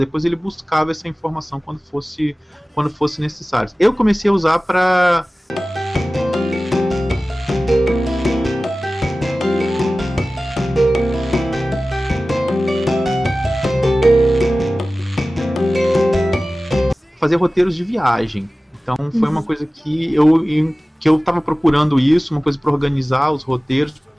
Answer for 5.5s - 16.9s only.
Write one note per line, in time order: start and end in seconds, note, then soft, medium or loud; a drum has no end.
5.50 5.91 G2 medium
5.56 5.75 E5 medium
5.56 muted nylon-string guitar stroke medium
5.56 high bongo medium
5.56 high conga soft
5.56 long guiro medium
5.75 6.13 G4 medium
5.75 high bongo soft
5.75 high conga soft
5.95 6.85 F2 loud
5.95 6.13 E3 soft
5.95 6.14 A#3 medium
5.95 6.14 C4 medium
5.95 6.13 E4 medium
5.95 high bongo medium
5.95 low bongo medium
5.95 high conga medium
5.95 short guiro medium
5.95 claves medium
6.14 6.33 E3 soft
6.14 6.33 A#3 medium
6.14 6.33 C4 medium
6.14 6.33 E4 medium
6.14 6.33 C5 medium
6.14 high bongo soft
6.14 high conga medium
6.14 short guiro medium
6.33 6.70 F3 medium
6.33 6.71 G3 medium
6.33 6.71 C4 medium
6.33 6.52 F4 medium
6.33 6.72 G4 medium
6.33 high bongo medium
6.33 high conga soft
6.33 long guiro medium
6.52 6.90 A4 medium
6.52 high conga soft
6.52 claves medium
6.71 7.09 F3 medium
6.71 7.10 G3 medium
6.71 7.10 C4 medium
6.71 7.10 G4 medium
6.71 high bongo medium
6.71 high conga loud
6.71 short guiro medium
6.90 7.44 C2 loud
6.90 7.10 F5 medium
6.90 high conga soft
6.90 short guiro medium
7.10 7.29 A4 medium
7.10 muted nylon-string guitar stroke medium
7.10 high bongo medium
7.10 high conga soft
7.10 low conga medium
7.10 long guiro medium
7.10 claves medium
7.29 7.67 F5 medium
7.29 high conga soft
7.48 8.39 C2 medium
7.48 7.67 F3 medium
7.48 7.67 G3 soft
7.48 7.68 C4 medium
7.48 7.67 G4 medium
7.48 high bongo medium
7.48 low bongo medium
7.48 high conga medium
7.48 short guiro medium
7.67 7.87 G3 medium
7.67 7.87 C4 medium
7.67 7.86 G4 medium
7.67 8.05 A#4 medium
7.67 high conga medium
7.67 short guiro medium
7.86 8.25 C3 medium
7.86 8.25 E3 medium
7.86 8.25 A#3 medium
7.86 8.26 C4 medium
7.86 8.26 E4 medium
7.86 high bongo medium
7.86 high conga soft
7.86 long guiro medium
7.86 claves medium
8.06 8.44 E4 medium
8.06 high conga soft
8.25 8.63 C3 medium
8.25 8.64 E3 medium
8.25 8.64 A#3 medium
8.25 8.64 C4 medium
8.25 8.64 E4 medium
8.25 high bongo medium
8.25 high conga loud
8.25 short guiro medium
8.25 claves medium
8.44 8.98 G2 medium
8.44 8.63 G4 medium
8.44 high bongo soft
8.44 high conga soft
8.44 short guiro medium
8.63 8.83 E5 medium
8.63 muted nylon-string guitar stroke medium
8.63 high bongo medium
8.63 high conga soft
8.63 long guiro medium
8.83 9.20 G4 medium
8.83 high bongo soft
8.83 high conga soft
9.02 9.93 F2 loud
9.02 9.22 E3 medium
9.02 9.22 A#3 medium
9.02 9.22 C4 medium
9.02 9.21 E4 medium
9.02 high bongo medium
9.02 low bongo medium
9.02 high conga medium
9.02 short guiro medium
9.02 claves medium
9.21 9.41 E3 medium
9.21 9.41 A#3 medium
9.21 9.41 C4 medium
9.21 9.40 E4 medium
9.21 9.40 C5 medium
9.21 high bongo soft
9.21 high conga medium
9.21 short guiro medium
9.41 9.78 F3 medium
9.41 9.79 G3 medium
9.41 9.80 C4 medium
9.41 9.60 F4 medium
9.41 9.80 G4 medium
9.41 high bongo medium
9.41 high conga soft
9.41 long guiro medium
9.60 9.97 A4 medium
9.60 high conga soft
9.60 claves medium
9.79 10.17 F3 medium
9.79 10.17 G3 medium
9.79 10.18 C4 medium
9.79 10.18 G4 medium
9.79 high bongo medium
9.79 high conga loud
9.79 short guiro medium
9.98 10.52 C2 loud
9.98 10.17 F5 medium
9.98 high conga soft
9.98 short guiro medium
10.17 10.37 A4 medium
10.17 muted nylon-string guitar stroke medium
10.17 high bongo medium
10.17 high conga soft
10.17 low conga medium
10.17 long guiro medium
10.17 claves medium
10.37 10.74 F5 medium
10.37 high conga soft
10.56 11.47 C2 medium
10.56 10.75 F3 medium
10.56 10.75 G3 medium
10.56 10.75 C4 medium
10.56 10.74 G4 soft
10.56 high bongo medium
10.56 low bongo medium
10.56 high conga medium
10.56 short guiro medium
10.75 10.95 G3 medium
10.75 10.94 C4 medium
10.75 10.94 G4 medium
10.75 11.13 A#4 medium
10.75 high conga medium
10.75 short guiro medium
10.95 11.32 C3 medium
10.95 11.32 E3 medium
10.95 11.33 A#3 medium
10.95 11.33 C4 medium
10.95 11.33 E4 medium
10.95 high bongo medium
10.95 high conga soft
10.95 long guiro medium
10.95 claves medium
11.14 11.51 E4 medium
11.14 high conga soft
11.33 11.70 C3 medium
11.33 11.70 E3 medium
11.33 11.70 A#3 medium
11.33 11.71 C4 medium
11.33 11.71 E4 medium
11.33 high bongo medium
11.33 high conga loud
11.33 short guiro medium
11.33 claves medium
11.52 12.06 C2 loud
11.52 11.71 G4 medium
11.52 high conga soft
11.52 short guiro medium
11.71 11.90 E5 medium
11.71 muted nylon-string guitar stroke medium
11.71 low bongo medium
11.71 high conga soft
11.71 long guiro medium
11.91 12.28 G4 medium
11.91 high conga soft
12.09 13.00 F2 loud
12.09 12.28 E3 medium
12.09 12.29 A#3 soft
12.09 12.28 C4 soft
12.09 12.28 E4 medium
12.09 low bongo medium
12.09 high conga medium
12.09 short guiro medium
12.09 claves medium
12.29 12.48 E3 medium
12.29 12.48 A#3 medium
12.29 12.48 C4 medium
12.29 12.48 E4 medium
12.29 12.48 C5 medium
12.29 low bongo medium
12.29 high conga medium
12.29 short guiro medium
12.48 12.86 F3 medium
12.48 12.86 G3 medium
12.48 12.87 C4 medium
12.48 12.87 G4 medium
12.48 high bongo medium
12.48 high conga soft
12.48 long guiro medium
12.68 12.86 D5 medium
12.68 high conga soft
12.68 claves medium
12.87 13.24 F3 medium
12.87 13.24 G3 medium
12.87 13.25 C4 medium
12.87 13.25 G4 medium
12.87 13.05 E5 medium
12.87 high bongo medium
12.87 high conga loud
12.87 short guiro medium
13.06 13.60 C2 loud
13.06 13.25 F#5 loud
13.06 high conga soft
13.06 short guiro medium
13.24 13.44 G5 medium
13.24 muted nylon-string guitar stroke medium
13.24 high bongo medium
13.24 high conga soft
13.24 low conga medium
13.24 long guiro medium
13.24 claves medium
13.44 13.63 E5 medium
13.44 high conga soft
13.44 low conga medium
13.63 14.54 C2 loud
13.63 13.82 F3 soft
13.63 13.83 G3 soft
13.63 13.83 C4 medium
13.63 13.82 G4 medium
13.63 13.83 C5 medium
13.63 high bongo medium
13.63 low bongo medium
13.63 high conga medium
13.63 short guiro medium
13.83 14.03 G3 medium
13.83 14.02 C4 medium
13.83 14.01 G4 medium
13.83 14.02 A4 medium
13.83 high conga medium
13.83 short guiro medium
14.02 14.40 C3 medium
14.02 14.40 E3 medium
14.02 14.40 A#3 medium
14.02 14.41 C4 medium
14.02 14.41 E4 medium
14.02 14.75 A#4 medium
14.02 high bongo medium
14.02 high conga soft
14.02 long guiro medium
14.02 claves medium
14.22 high conga soft
14.40 14.79 C3 medium
14.40 14.79 E3 medium
14.40 14.79 A#3 medium
14.40 14.79 C4 medium
14.40 14.80 E4 medium
14.40 high bongo medium
14.40 high conga medium
14.40 short guiro medium
14.40 claves medium
14.59 15.13 G2 loud
14.59 high bongo soft
14.59 high conga soft
14.59 short guiro medium
14.79 muted nylon-string guitar stroke medium
14.79 high bongo medium
14.79 high conga soft
14.79 long guiro medium
14.99 high bongo soft
14.99 high conga soft
15.17 16.08 F2 loud
15.17 15.37 E3 medium
15.17 15.37 A#3 medium
15.17 15.37 C4 medium
15.17 15.36 E4 medium
15.17 high bongo medium
15.17 low bongo medium
15.17 high conga medium
15.17 short guiro medium
15.17 claves medium
15.36 15.56 E3 medium
15.36 15.56 A#3 medium
15.36 15.56 C4 medium
15.36 15.55 E4 medium
15.36 high bongo soft
15.36 high conga medium
15.36 short guiro medium
15.56 15.93 F3 medium
15.56 15.94 G3 medium
15.56 15.95 C4 medium
15.56 15.95 G4 medium
15.56 high bongo medium
15.56 long guiro medium
15.75 16.11 C5 loud
15.75 high conga soft
15.75 claves medium
15.94 16.32 F3 medium
15.94 16.33 G3 medium
15.94 16.33 C4 medium
15.94 16.33 G4 medium
15.94 high bongo medium
15.94 high conga loud
15.94 short guiro medium
16.13 16.67 F2 loud
16.13 16.32 E5 loud
16.13 high conga soft
16.13 short guiro medium
16.32 16.69 D5 medium
16.32 muted nylon-string guitar stroke medium
16.32 high bongo medium
16.32 high conga soft
16.32 low conga medium
16.32 long guiro medium
16.32 claves medium
16.53 high conga soft
16.71 16.93 C2 loud
16.71 16.90 F3 medium
16.71 16.90 G3 medium
16.71 16.90 C4 medium
16.71 16.89 G4 medium
16.71 16.90 C5 medium
16.71 high bongo medium
16.71 low bongo medium
16.71 high conga medium
16.71 short guiro medium
16.90 16.93 G4 medium